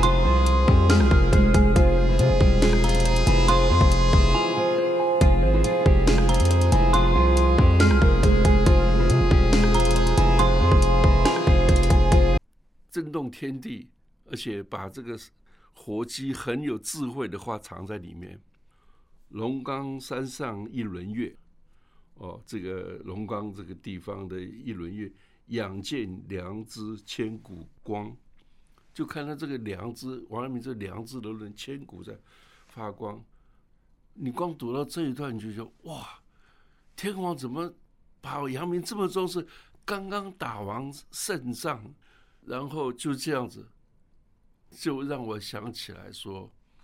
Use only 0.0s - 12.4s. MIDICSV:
0, 0, Header, 1, 7, 480
1, 0, Start_track
1, 0, Key_signature, -4, "minor"
1, 0, Tempo, 431655
1, 36, Time_signature, 4, 2, 24, 8
1, 13764, End_track
2, 0, Start_track
2, 0, Title_t, "Synth bell"
2, 0, Program_c, 0, 98
2, 33, Note_on_c, 0, 84, 112
2, 950, Note_off_c, 0, 84, 0
2, 1001, Note_on_c, 0, 89, 88
2, 1914, Note_off_c, 0, 89, 0
2, 3158, Note_on_c, 0, 82, 73
2, 3385, Note_off_c, 0, 82, 0
2, 3874, Note_on_c, 0, 84, 115
2, 4790, Note_off_c, 0, 84, 0
2, 4832, Note_on_c, 0, 80, 84
2, 5749, Note_off_c, 0, 80, 0
2, 6994, Note_on_c, 0, 82, 80
2, 7223, Note_off_c, 0, 82, 0
2, 7709, Note_on_c, 0, 84, 110
2, 8628, Note_off_c, 0, 84, 0
2, 8680, Note_on_c, 0, 89, 90
2, 9593, Note_off_c, 0, 89, 0
2, 10837, Note_on_c, 0, 82, 73
2, 11065, Note_off_c, 0, 82, 0
2, 11555, Note_on_c, 0, 84, 108
2, 12471, Note_off_c, 0, 84, 0
2, 12512, Note_on_c, 0, 80, 84
2, 13429, Note_off_c, 0, 80, 0
2, 13764, End_track
3, 0, Start_track
3, 0, Title_t, "Clean electric guitar"
3, 0, Program_c, 1, 27
3, 0, Note_on_c, 1, 72, 87
3, 0, Note_on_c, 1, 80, 87
3, 36, Note_on_c, 1, 65, 100
3, 263, Note_off_c, 1, 72, 0
3, 277, Note_on_c, 1, 72, 83
3, 983, Note_off_c, 1, 65, 0
3, 996, Note_off_c, 1, 80, 0
3, 996, Note_on_c, 1, 65, 92
3, 1462, Note_off_c, 1, 72, 0
3, 1476, Note_on_c, 1, 72, 88
3, 1716, Note_on_c, 1, 80, 81
3, 1943, Note_off_c, 1, 65, 0
3, 1956, Note_off_c, 1, 72, 0
3, 1956, Note_off_c, 1, 80, 0
3, 1956, Note_on_c, 1, 65, 92
3, 2196, Note_on_c, 1, 72, 78
3, 2903, Note_off_c, 1, 65, 0
3, 2916, Note_on_c, 1, 65, 87
3, 3383, Note_off_c, 1, 72, 0
3, 3396, Note_on_c, 1, 72, 90
3, 3637, Note_on_c, 1, 80, 84
3, 3876, Note_on_c, 1, 68, 102
3, 4103, Note_off_c, 1, 72, 0
3, 4116, Note_off_c, 1, 65, 0
3, 4117, Note_on_c, 1, 72, 82
3, 4836, Note_off_c, 1, 80, 0
3, 4837, Note_on_c, 1, 65, 87
3, 5076, Note_off_c, 1, 68, 0
3, 5303, Note_off_c, 1, 72, 0
3, 5317, Note_on_c, 1, 72, 90
3, 5557, Note_on_c, 1, 80, 84
3, 5783, Note_off_c, 1, 65, 0
3, 5796, Note_off_c, 1, 72, 0
3, 5796, Note_off_c, 1, 80, 0
3, 5797, Note_on_c, 1, 65, 90
3, 6036, Note_on_c, 1, 72, 84
3, 6743, Note_off_c, 1, 65, 0
3, 6756, Note_on_c, 1, 65, 84
3, 7223, Note_off_c, 1, 72, 0
3, 7236, Note_on_c, 1, 72, 85
3, 7475, Note_on_c, 1, 80, 90
3, 7703, Note_off_c, 1, 65, 0
3, 7716, Note_on_c, 1, 65, 97
3, 7942, Note_off_c, 1, 72, 0
3, 7955, Note_on_c, 1, 72, 80
3, 8661, Note_off_c, 1, 65, 0
3, 8674, Note_on_c, 1, 65, 92
3, 8675, Note_off_c, 1, 80, 0
3, 9142, Note_off_c, 1, 72, 0
3, 9155, Note_on_c, 1, 72, 88
3, 9394, Note_on_c, 1, 80, 83
3, 9621, Note_off_c, 1, 65, 0
3, 9634, Note_on_c, 1, 65, 93
3, 9635, Note_off_c, 1, 72, 0
3, 9635, Note_off_c, 1, 80, 0
3, 9874, Note_on_c, 1, 72, 82
3, 10581, Note_off_c, 1, 65, 0
3, 10595, Note_on_c, 1, 65, 87
3, 11062, Note_off_c, 1, 72, 0
3, 11075, Note_on_c, 1, 72, 90
3, 11316, Note_on_c, 1, 80, 83
3, 11557, Note_on_c, 1, 68, 106
3, 11783, Note_off_c, 1, 72, 0
3, 11795, Note_off_c, 1, 65, 0
3, 11797, Note_on_c, 1, 72, 81
3, 12516, Note_off_c, 1, 80, 0
3, 12516, Note_on_c, 1, 65, 87
3, 12756, Note_off_c, 1, 68, 0
3, 12983, Note_off_c, 1, 72, 0
3, 12996, Note_on_c, 1, 72, 92
3, 13237, Note_on_c, 1, 80, 81
3, 13463, Note_off_c, 1, 65, 0
3, 13476, Note_off_c, 1, 72, 0
3, 13476, Note_off_c, 1, 80, 0
3, 13476, Note_on_c, 1, 65, 88
3, 13716, Note_on_c, 1, 72, 83
3, 13764, Note_off_c, 1, 65, 0
3, 13764, Note_off_c, 1, 72, 0
3, 13764, End_track
4, 0, Start_track
4, 0, Title_t, "Steel-string acoustic guitar"
4, 0, Program_c, 2, 25
4, 40, Note_on_c, 2, 65, 108
4, 48, Note_on_c, 2, 53, 84
4, 262, Note_off_c, 2, 65, 0
4, 267, Note_off_c, 2, 53, 0
4, 274, Note_on_c, 2, 65, 89
4, 283, Note_on_c, 2, 53, 66
4, 726, Note_off_c, 2, 65, 0
4, 731, Note_off_c, 2, 53, 0
4, 762, Note_on_c, 2, 67, 88
4, 771, Note_on_c, 2, 55, 73
4, 984, Note_off_c, 2, 67, 0
4, 988, Note_off_c, 2, 55, 0
4, 999, Note_on_c, 2, 68, 98
4, 1008, Note_on_c, 2, 56, 74
4, 1222, Note_off_c, 2, 68, 0
4, 1227, Note_off_c, 2, 56, 0
4, 1237, Note_on_c, 2, 70, 90
4, 1246, Note_on_c, 2, 58, 64
4, 1461, Note_off_c, 2, 70, 0
4, 1465, Note_off_c, 2, 58, 0
4, 1483, Note_on_c, 2, 68, 89
4, 1492, Note_on_c, 2, 56, 73
4, 1704, Note_off_c, 2, 68, 0
4, 1709, Note_off_c, 2, 56, 0
4, 1720, Note_on_c, 2, 68, 82
4, 1728, Note_on_c, 2, 56, 62
4, 1942, Note_off_c, 2, 68, 0
4, 1947, Note_off_c, 2, 56, 0
4, 1957, Note_on_c, 2, 65, 106
4, 1966, Note_on_c, 2, 53, 90
4, 2295, Note_off_c, 2, 65, 0
4, 2299, Note_off_c, 2, 53, 0
4, 2318, Note_on_c, 2, 64, 80
4, 2326, Note_on_c, 2, 52, 57
4, 2429, Note_off_c, 2, 64, 0
4, 2433, Note_off_c, 2, 52, 0
4, 2435, Note_on_c, 2, 65, 78
4, 2444, Note_on_c, 2, 53, 70
4, 2660, Note_off_c, 2, 65, 0
4, 2665, Note_off_c, 2, 53, 0
4, 2681, Note_on_c, 2, 67, 81
4, 2690, Note_on_c, 2, 55, 60
4, 2903, Note_off_c, 2, 67, 0
4, 2908, Note_off_c, 2, 55, 0
4, 2921, Note_on_c, 2, 68, 83
4, 2931, Note_on_c, 2, 56, 59
4, 3143, Note_off_c, 2, 68, 0
4, 3148, Note_off_c, 2, 56, 0
4, 3154, Note_on_c, 2, 65, 81
4, 3163, Note_on_c, 2, 53, 65
4, 3606, Note_off_c, 2, 65, 0
4, 3611, Note_off_c, 2, 53, 0
4, 3641, Note_on_c, 2, 64, 86
4, 3651, Note_on_c, 2, 52, 65
4, 3863, Note_off_c, 2, 64, 0
4, 3868, Note_off_c, 2, 52, 0
4, 3874, Note_on_c, 2, 65, 110
4, 3883, Note_on_c, 2, 53, 92
4, 4099, Note_off_c, 2, 65, 0
4, 4104, Note_off_c, 2, 53, 0
4, 4113, Note_on_c, 2, 65, 76
4, 4121, Note_on_c, 2, 53, 65
4, 4565, Note_off_c, 2, 65, 0
4, 4570, Note_off_c, 2, 53, 0
4, 4598, Note_on_c, 2, 64, 79
4, 4607, Note_on_c, 2, 52, 68
4, 5048, Note_off_c, 2, 64, 0
4, 5053, Note_off_c, 2, 52, 0
4, 5073, Note_on_c, 2, 65, 76
4, 5082, Note_on_c, 2, 53, 65
4, 5751, Note_off_c, 2, 65, 0
4, 5756, Note_off_c, 2, 53, 0
4, 5796, Note_on_c, 2, 65, 105
4, 5804, Note_on_c, 2, 53, 89
4, 6134, Note_off_c, 2, 65, 0
4, 6139, Note_off_c, 2, 53, 0
4, 6152, Note_on_c, 2, 64, 72
4, 6160, Note_on_c, 2, 52, 59
4, 6266, Note_off_c, 2, 64, 0
4, 6270, Note_off_c, 2, 52, 0
4, 6273, Note_on_c, 2, 65, 91
4, 6282, Note_on_c, 2, 53, 70
4, 6499, Note_off_c, 2, 65, 0
4, 6503, Note_off_c, 2, 53, 0
4, 6513, Note_on_c, 2, 67, 74
4, 6521, Note_on_c, 2, 55, 65
4, 6739, Note_off_c, 2, 67, 0
4, 6743, Note_off_c, 2, 55, 0
4, 6763, Note_on_c, 2, 68, 85
4, 6770, Note_on_c, 2, 56, 62
4, 6984, Note_off_c, 2, 68, 0
4, 6988, Note_off_c, 2, 56, 0
4, 6994, Note_on_c, 2, 65, 81
4, 7003, Note_on_c, 2, 53, 64
4, 7446, Note_off_c, 2, 65, 0
4, 7451, Note_off_c, 2, 53, 0
4, 7476, Note_on_c, 2, 64, 91
4, 7485, Note_on_c, 2, 52, 64
4, 7700, Note_off_c, 2, 64, 0
4, 7705, Note_off_c, 2, 52, 0
4, 7721, Note_on_c, 2, 65, 104
4, 7731, Note_on_c, 2, 53, 83
4, 7940, Note_off_c, 2, 65, 0
4, 7948, Note_off_c, 2, 53, 0
4, 7953, Note_on_c, 2, 65, 89
4, 7963, Note_on_c, 2, 53, 66
4, 8406, Note_off_c, 2, 65, 0
4, 8411, Note_off_c, 2, 53, 0
4, 8441, Note_on_c, 2, 67, 90
4, 8451, Note_on_c, 2, 55, 73
4, 8663, Note_off_c, 2, 67, 0
4, 8668, Note_off_c, 2, 55, 0
4, 8677, Note_on_c, 2, 68, 99
4, 8686, Note_on_c, 2, 56, 75
4, 8901, Note_off_c, 2, 68, 0
4, 8906, Note_off_c, 2, 56, 0
4, 8915, Note_on_c, 2, 70, 91
4, 8925, Note_on_c, 2, 58, 64
4, 9140, Note_off_c, 2, 70, 0
4, 9145, Note_off_c, 2, 58, 0
4, 9161, Note_on_c, 2, 68, 91
4, 9169, Note_on_c, 2, 56, 72
4, 9383, Note_off_c, 2, 68, 0
4, 9387, Note_off_c, 2, 56, 0
4, 9395, Note_on_c, 2, 68, 84
4, 9404, Note_on_c, 2, 56, 66
4, 9620, Note_off_c, 2, 68, 0
4, 9625, Note_off_c, 2, 56, 0
4, 9634, Note_on_c, 2, 65, 106
4, 9643, Note_on_c, 2, 53, 86
4, 9973, Note_off_c, 2, 65, 0
4, 9978, Note_off_c, 2, 53, 0
4, 9995, Note_on_c, 2, 64, 80
4, 10003, Note_on_c, 2, 52, 58
4, 10108, Note_off_c, 2, 64, 0
4, 10112, Note_off_c, 2, 52, 0
4, 10113, Note_on_c, 2, 65, 82
4, 10122, Note_on_c, 2, 53, 67
4, 10339, Note_off_c, 2, 65, 0
4, 10343, Note_off_c, 2, 53, 0
4, 10357, Note_on_c, 2, 67, 81
4, 10367, Note_on_c, 2, 55, 62
4, 10581, Note_off_c, 2, 67, 0
4, 10586, Note_off_c, 2, 55, 0
4, 10600, Note_on_c, 2, 68, 84
4, 10609, Note_on_c, 2, 56, 61
4, 10823, Note_off_c, 2, 68, 0
4, 10827, Note_off_c, 2, 56, 0
4, 10832, Note_on_c, 2, 65, 77
4, 10841, Note_on_c, 2, 53, 65
4, 11285, Note_off_c, 2, 65, 0
4, 11290, Note_off_c, 2, 53, 0
4, 11319, Note_on_c, 2, 64, 89
4, 11328, Note_on_c, 2, 52, 67
4, 11542, Note_off_c, 2, 64, 0
4, 11547, Note_off_c, 2, 52, 0
4, 11554, Note_on_c, 2, 65, 107
4, 11564, Note_on_c, 2, 53, 90
4, 11779, Note_off_c, 2, 65, 0
4, 11784, Note_off_c, 2, 53, 0
4, 11793, Note_on_c, 2, 65, 75
4, 11801, Note_on_c, 2, 53, 70
4, 12245, Note_off_c, 2, 65, 0
4, 12250, Note_off_c, 2, 53, 0
4, 12279, Note_on_c, 2, 64, 79
4, 12287, Note_on_c, 2, 52, 67
4, 12728, Note_off_c, 2, 64, 0
4, 12733, Note_off_c, 2, 52, 0
4, 12754, Note_on_c, 2, 65, 78
4, 12763, Note_on_c, 2, 53, 64
4, 13432, Note_off_c, 2, 65, 0
4, 13436, Note_off_c, 2, 53, 0
4, 13476, Note_on_c, 2, 65, 106
4, 13486, Note_on_c, 2, 53, 90
4, 13764, Note_off_c, 2, 53, 0
4, 13764, Note_off_c, 2, 65, 0
4, 13764, End_track
5, 0, Start_track
5, 0, Title_t, "Brass ensemble"
5, 0, Program_c, 3, 61
5, 0, Note_on_c, 3, 48, 81
5, 0, Note_on_c, 3, 56, 76
5, 0, Note_on_c, 3, 68, 90
5, 1912, Note_off_c, 3, 48, 0
5, 1912, Note_off_c, 3, 56, 0
5, 1912, Note_off_c, 3, 68, 0
5, 1958, Note_on_c, 3, 48, 83
5, 1958, Note_on_c, 3, 56, 76
5, 1959, Note_on_c, 3, 68, 95
5, 5606, Note_off_c, 3, 48, 0
5, 5606, Note_off_c, 3, 56, 0
5, 5606, Note_off_c, 3, 68, 0
5, 5795, Note_on_c, 3, 56, 77
5, 5796, Note_on_c, 3, 48, 80
5, 5796, Note_on_c, 3, 68, 93
5, 13431, Note_off_c, 3, 56, 0
5, 13475, Note_on_c, 3, 56, 74
5, 13764, Note_off_c, 3, 48, 0
5, 13764, Note_off_c, 3, 56, 0
5, 13764, Note_off_c, 3, 68, 0
5, 13764, End_track
6, 0, Start_track
6, 0, Title_t, "808-style bass"
6, 0, Program_c, 4, 38
6, 0, Note_on_c, 4, 29, 108
6, 276, Note_on_c, 4, 36, 99
6, 293, Note_off_c, 4, 29, 0
6, 732, Note_off_c, 4, 36, 0
6, 755, Note_on_c, 4, 41, 107
6, 1117, Note_on_c, 4, 36, 106
6, 1133, Note_off_c, 4, 41, 0
6, 1230, Note_off_c, 4, 36, 0
6, 1237, Note_on_c, 4, 29, 110
6, 1467, Note_off_c, 4, 29, 0
6, 1476, Note_on_c, 4, 29, 108
6, 1706, Note_off_c, 4, 29, 0
6, 1717, Note_on_c, 4, 29, 103
6, 1947, Note_off_c, 4, 29, 0
6, 1957, Note_on_c, 4, 29, 107
6, 2435, Note_on_c, 4, 48, 103
6, 2452, Note_off_c, 4, 29, 0
6, 2556, Note_on_c, 4, 29, 100
6, 2572, Note_off_c, 4, 48, 0
6, 2670, Note_off_c, 4, 29, 0
6, 2676, Note_on_c, 4, 28, 107
6, 3597, Note_off_c, 4, 28, 0
6, 3635, Note_on_c, 4, 29, 104
6, 4115, Note_on_c, 4, 41, 97
6, 4132, Note_off_c, 4, 29, 0
6, 4229, Note_off_c, 4, 41, 0
6, 4235, Note_on_c, 4, 29, 103
6, 4581, Note_off_c, 4, 29, 0
6, 4594, Note_on_c, 4, 29, 107
6, 4825, Note_off_c, 4, 29, 0
6, 5795, Note_on_c, 4, 29, 105
6, 6035, Note_on_c, 4, 32, 98
6, 6052, Note_off_c, 4, 29, 0
6, 6263, Note_off_c, 4, 32, 0
6, 6515, Note_on_c, 4, 29, 112
6, 7116, Note_on_c, 4, 41, 102
6, 7132, Note_off_c, 4, 29, 0
6, 7458, Note_off_c, 4, 41, 0
6, 7476, Note_on_c, 4, 29, 109
6, 7955, Note_on_c, 4, 36, 101
6, 7972, Note_off_c, 4, 29, 0
6, 8411, Note_off_c, 4, 36, 0
6, 8434, Note_on_c, 4, 41, 110
6, 8796, Note_on_c, 4, 36, 101
6, 8812, Note_off_c, 4, 41, 0
6, 8910, Note_off_c, 4, 36, 0
6, 8915, Note_on_c, 4, 29, 109
6, 9146, Note_off_c, 4, 29, 0
6, 9154, Note_on_c, 4, 29, 101
6, 9385, Note_off_c, 4, 29, 0
6, 9395, Note_on_c, 4, 29, 105
6, 9626, Note_off_c, 4, 29, 0
6, 9635, Note_on_c, 4, 29, 109
6, 10114, Note_on_c, 4, 48, 101
6, 10131, Note_off_c, 4, 29, 0
6, 10234, Note_on_c, 4, 29, 100
6, 10251, Note_off_c, 4, 48, 0
6, 10349, Note_off_c, 4, 29, 0
6, 10354, Note_on_c, 4, 28, 105
6, 11277, Note_off_c, 4, 28, 0
6, 11315, Note_on_c, 4, 29, 111
6, 11795, Note_on_c, 4, 41, 99
6, 11812, Note_off_c, 4, 29, 0
6, 11909, Note_off_c, 4, 41, 0
6, 11916, Note_on_c, 4, 29, 103
6, 12261, Note_off_c, 4, 29, 0
6, 12274, Note_on_c, 4, 29, 108
6, 12505, Note_off_c, 4, 29, 0
6, 12756, Note_on_c, 4, 29, 110
6, 12986, Note_off_c, 4, 29, 0
6, 12996, Note_on_c, 4, 29, 104
6, 13226, Note_off_c, 4, 29, 0
6, 13236, Note_on_c, 4, 29, 105
6, 13466, Note_off_c, 4, 29, 0
6, 13476, Note_on_c, 4, 29, 111
6, 13716, Note_on_c, 4, 32, 101
6, 13732, Note_off_c, 4, 29, 0
6, 13764, Note_off_c, 4, 32, 0
6, 13764, End_track
7, 0, Start_track
7, 0, Title_t, "Drums"
7, 35, Note_on_c, 9, 42, 80
7, 146, Note_off_c, 9, 42, 0
7, 516, Note_on_c, 9, 42, 80
7, 628, Note_off_c, 9, 42, 0
7, 755, Note_on_c, 9, 36, 95
7, 866, Note_off_c, 9, 36, 0
7, 996, Note_on_c, 9, 38, 125
7, 997, Note_on_c, 9, 42, 74
7, 1108, Note_off_c, 9, 38, 0
7, 1108, Note_off_c, 9, 42, 0
7, 1116, Note_on_c, 9, 37, 100
7, 1227, Note_off_c, 9, 37, 0
7, 1237, Note_on_c, 9, 36, 94
7, 1348, Note_off_c, 9, 36, 0
7, 1476, Note_on_c, 9, 36, 85
7, 1479, Note_on_c, 9, 42, 84
7, 1587, Note_off_c, 9, 36, 0
7, 1590, Note_off_c, 9, 42, 0
7, 1717, Note_on_c, 9, 36, 95
7, 1717, Note_on_c, 9, 42, 90
7, 1828, Note_off_c, 9, 36, 0
7, 1828, Note_off_c, 9, 42, 0
7, 1957, Note_on_c, 9, 36, 120
7, 1958, Note_on_c, 9, 42, 84
7, 2068, Note_off_c, 9, 36, 0
7, 2069, Note_off_c, 9, 42, 0
7, 2438, Note_on_c, 9, 42, 79
7, 2549, Note_off_c, 9, 42, 0
7, 2675, Note_on_c, 9, 36, 97
7, 2787, Note_off_c, 9, 36, 0
7, 2916, Note_on_c, 9, 38, 124
7, 2917, Note_on_c, 9, 42, 72
7, 3027, Note_off_c, 9, 38, 0
7, 3028, Note_off_c, 9, 42, 0
7, 3036, Note_on_c, 9, 37, 99
7, 3147, Note_off_c, 9, 37, 0
7, 3157, Note_on_c, 9, 42, 70
7, 3217, Note_off_c, 9, 42, 0
7, 3217, Note_on_c, 9, 42, 70
7, 3276, Note_off_c, 9, 42, 0
7, 3276, Note_on_c, 9, 42, 65
7, 3337, Note_off_c, 9, 42, 0
7, 3337, Note_on_c, 9, 42, 66
7, 3397, Note_off_c, 9, 42, 0
7, 3397, Note_on_c, 9, 42, 86
7, 3508, Note_off_c, 9, 42, 0
7, 3517, Note_on_c, 9, 42, 49
7, 3628, Note_off_c, 9, 42, 0
7, 3636, Note_on_c, 9, 42, 91
7, 3748, Note_off_c, 9, 42, 0
7, 3875, Note_on_c, 9, 42, 81
7, 3986, Note_off_c, 9, 42, 0
7, 4235, Note_on_c, 9, 36, 93
7, 4347, Note_off_c, 9, 36, 0
7, 4355, Note_on_c, 9, 42, 81
7, 4467, Note_off_c, 9, 42, 0
7, 4594, Note_on_c, 9, 36, 98
7, 4706, Note_off_c, 9, 36, 0
7, 5795, Note_on_c, 9, 36, 120
7, 5795, Note_on_c, 9, 42, 84
7, 5906, Note_off_c, 9, 36, 0
7, 5906, Note_off_c, 9, 42, 0
7, 6275, Note_on_c, 9, 42, 81
7, 6386, Note_off_c, 9, 42, 0
7, 6515, Note_on_c, 9, 36, 97
7, 6626, Note_off_c, 9, 36, 0
7, 6754, Note_on_c, 9, 38, 127
7, 6755, Note_on_c, 9, 42, 74
7, 6866, Note_off_c, 9, 38, 0
7, 6866, Note_off_c, 9, 42, 0
7, 6874, Note_on_c, 9, 37, 103
7, 6985, Note_off_c, 9, 37, 0
7, 6995, Note_on_c, 9, 42, 71
7, 7055, Note_off_c, 9, 42, 0
7, 7055, Note_on_c, 9, 42, 72
7, 7115, Note_off_c, 9, 42, 0
7, 7115, Note_on_c, 9, 42, 67
7, 7176, Note_off_c, 9, 42, 0
7, 7176, Note_on_c, 9, 42, 70
7, 7236, Note_off_c, 9, 42, 0
7, 7236, Note_on_c, 9, 42, 86
7, 7347, Note_off_c, 9, 42, 0
7, 7356, Note_on_c, 9, 42, 51
7, 7467, Note_off_c, 9, 42, 0
7, 7475, Note_on_c, 9, 42, 92
7, 7586, Note_off_c, 9, 42, 0
7, 7715, Note_on_c, 9, 42, 83
7, 7826, Note_off_c, 9, 42, 0
7, 8195, Note_on_c, 9, 42, 81
7, 8307, Note_off_c, 9, 42, 0
7, 8434, Note_on_c, 9, 36, 98
7, 8545, Note_off_c, 9, 36, 0
7, 8673, Note_on_c, 9, 38, 125
7, 8674, Note_on_c, 9, 42, 72
7, 8785, Note_off_c, 9, 38, 0
7, 8785, Note_off_c, 9, 42, 0
7, 8794, Note_on_c, 9, 37, 97
7, 8905, Note_off_c, 9, 37, 0
7, 8915, Note_on_c, 9, 36, 94
7, 9026, Note_off_c, 9, 36, 0
7, 9154, Note_on_c, 9, 36, 83
7, 9157, Note_on_c, 9, 42, 83
7, 9266, Note_off_c, 9, 36, 0
7, 9269, Note_off_c, 9, 42, 0
7, 9395, Note_on_c, 9, 36, 95
7, 9395, Note_on_c, 9, 42, 90
7, 9506, Note_off_c, 9, 36, 0
7, 9506, Note_off_c, 9, 42, 0
7, 9635, Note_on_c, 9, 36, 126
7, 9635, Note_on_c, 9, 42, 82
7, 9746, Note_off_c, 9, 36, 0
7, 9746, Note_off_c, 9, 42, 0
7, 10116, Note_on_c, 9, 42, 81
7, 10227, Note_off_c, 9, 42, 0
7, 10354, Note_on_c, 9, 36, 94
7, 10466, Note_off_c, 9, 36, 0
7, 10595, Note_on_c, 9, 38, 127
7, 10596, Note_on_c, 9, 42, 74
7, 10706, Note_off_c, 9, 38, 0
7, 10707, Note_off_c, 9, 42, 0
7, 10715, Note_on_c, 9, 37, 97
7, 10826, Note_off_c, 9, 37, 0
7, 10835, Note_on_c, 9, 42, 71
7, 10896, Note_off_c, 9, 42, 0
7, 10896, Note_on_c, 9, 42, 72
7, 10955, Note_off_c, 9, 42, 0
7, 10955, Note_on_c, 9, 42, 69
7, 11016, Note_off_c, 9, 42, 0
7, 11016, Note_on_c, 9, 42, 67
7, 11076, Note_off_c, 9, 42, 0
7, 11076, Note_on_c, 9, 42, 84
7, 11187, Note_off_c, 9, 42, 0
7, 11196, Note_on_c, 9, 42, 50
7, 11307, Note_off_c, 9, 42, 0
7, 11315, Note_on_c, 9, 42, 91
7, 11427, Note_off_c, 9, 42, 0
7, 11555, Note_on_c, 9, 42, 81
7, 11667, Note_off_c, 9, 42, 0
7, 11916, Note_on_c, 9, 36, 95
7, 12027, Note_off_c, 9, 36, 0
7, 12036, Note_on_c, 9, 42, 84
7, 12147, Note_off_c, 9, 42, 0
7, 12274, Note_on_c, 9, 36, 98
7, 12385, Note_off_c, 9, 36, 0
7, 12515, Note_on_c, 9, 37, 76
7, 12515, Note_on_c, 9, 38, 124
7, 12516, Note_on_c, 9, 42, 74
7, 12626, Note_off_c, 9, 37, 0
7, 12626, Note_off_c, 9, 38, 0
7, 12627, Note_off_c, 9, 42, 0
7, 12635, Note_on_c, 9, 37, 96
7, 12746, Note_off_c, 9, 37, 0
7, 12756, Note_on_c, 9, 36, 92
7, 12867, Note_off_c, 9, 36, 0
7, 12995, Note_on_c, 9, 36, 86
7, 12997, Note_on_c, 9, 42, 72
7, 13077, Note_off_c, 9, 42, 0
7, 13077, Note_on_c, 9, 42, 68
7, 13106, Note_off_c, 9, 36, 0
7, 13158, Note_off_c, 9, 42, 0
7, 13158, Note_on_c, 9, 42, 70
7, 13236, Note_on_c, 9, 36, 94
7, 13237, Note_off_c, 9, 42, 0
7, 13237, Note_on_c, 9, 42, 89
7, 13347, Note_off_c, 9, 36, 0
7, 13348, Note_off_c, 9, 42, 0
7, 13476, Note_on_c, 9, 36, 120
7, 13476, Note_on_c, 9, 42, 85
7, 13587, Note_off_c, 9, 36, 0
7, 13587, Note_off_c, 9, 42, 0
7, 13764, End_track
0, 0, End_of_file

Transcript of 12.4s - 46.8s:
震动天地，而且把这个。”活鸡很有智慧的话藏在里面。龙冈山上一轮月，哦，这个龙冈这个地方的一轮月，仰见良知千古光，就看到这个良知，王阳明这良知的论千古在发光。你光读到这一段，你就说哇，天皇怎么把阳明这么重视？刚刚打完胜仗，然后就这样子。就让我想起来说，